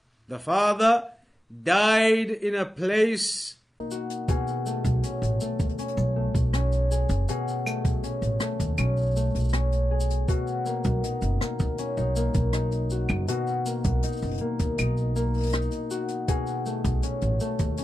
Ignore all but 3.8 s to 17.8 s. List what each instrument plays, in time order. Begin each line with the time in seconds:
Already playing: harp B2 A#3 D#4 F#4
3.91 harp F#4, shaker
4.10 closed hi-hat, shaker
4.28 harp B2 G#4, kick, closed hi-hat, shaker
4.47 shaker
4.66 harp A3, shaker
4.84 upright bass B1, kick, closed hi-hat, shaker
5.03 harp C#4, closed hi-hat, shaker
5.22 upright bass A1, closed hi-hat, shaker
5.40 harp A3, shaker
5.59 upright bass D#2, kick, closed hi-hat, shaker
5.69 closed hi-hat
5.78 harp C#4, closed hi-hat, shaker
5.88 closed hi-hat
5.97 upright bass B1, shaker
6.16 harp A3
6.35 upright bass B1, kick, closed hi-hat, shaker
6.53 harp C#4, cross-stick, closed hi-hat, shaker
6.72 closed hi-hat, shaker
6.91 harp G#4, shaker
7.09 upright bass F#1, closed hi-hat, shaker
7.28 harp B2 G#4, closed hi-hat, shaker
7.48 shaker
7.66 harp A3, claves, shaker
7.85 upright bass B1, kick, closed hi-hat, shaker
8.03 harp C#4, closed hi-hat, shaker
8.22 upright bass A1, closed hi-hat, shaker
8.40 harp A3, cross-stick, shaker
8.60 upright bass D#2, kick, closed hi-hat, shaker
8.77 upright bass B1, harp C#4, closed hi-hat, claves, shaker
8.97 shaker
9.02 shaker
9.06 shaker
9.11 shaker
9.16 harp A3, shaker
9.30 shaker
9.35 upright bass B1, closed hi-hat, shaker
9.39 shaker
9.44 shaker
9.49 shaker
9.53 harp C#4, cross-stick, closed hi-hat, shaker
9.72 closed hi-hat, shaker
9.91 harp G#4
10.00 shaker
10.10 closed hi-hat, shaker
10.28 harp B2 F#4, kick, closed hi-hat, shaker
10.47 shaker
10.66 harp A#3, shaker
10.84 upright bass B1, kick, closed hi-hat, shaker
11.04 harp D#4, closed hi-hat, shaker
11.21 upright bass F#1, closed hi-hat, shaker
11.41 harp A#3, cross-stick, shaker
11.59 upright bass D#2, kick, shaker
11.78 harp C#4, closed hi-hat, shaker
11.97 upright bass B1, harp D#4, shaker
12.16 harp A#3, shaker
12.34 upright bass B1, kick, closed hi-hat, shaker
12.53 harp D#4, cross-stick, closed hi-hat, shaker
12.72 closed hi-hat, shaker
12.90 harp F#4, shaker
13.09 upright bass F#1, claves, shaker
13.28 harp B2 F#4, closed hi-hat, shaker
13.47 shaker
13.66 harp A#3, shaker
13.84 upright bass B1, kick, closed hi-hat, shaker
14.02 harp D#4, closed hi-hat, shaker
14.07 shaker
14.12 shaker
14.17 shaker
14.21 upright bass F#1, closed hi-hat, shaker
14.25 closed hi-hat
14.28 closed hi-hat
14.31 closed hi-hat
14.34 closed hi-hat
14.37 harp A#3, closed hi-hat
14.59 upright bass D#2, kick, closed hi-hat, shaker
14.78 upright bass B1, harp D#4, closed hi-hat, claves, shaker
14.97 shaker
15.16 harp A#3, shaker
15.34 closed hi-hat, shaker
15.37 closed hi-hat
15.40 closed hi-hat, shaker
15.43 closed hi-hat
15.46 closed hi-hat
15.49 closed hi-hat, shaker
15.53 harp D#4, cross-stick, closed hi-hat, shaker
15.62 shaker
15.71 closed hi-hat, shaker
15.90 harp F#4, shaker
16.08 closed hi-hat, shaker
16.28 harp B2 G#4, kick, closed hi-hat, shaker
16.47 shaker
16.66 harp A3, shaker
16.84 upright bass B1, kick, closed hi-hat, shaker
17.03 harp C#4, closed hi-hat, shaker
17.21 upright bass A1, closed hi-hat, shaker
17.40 harp A3, shaker
17.59 upright bass D#2, kick, closed hi-hat, shaker
17.77 harp C#4, closed hi-hat, shaker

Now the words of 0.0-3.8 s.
the father, died in a place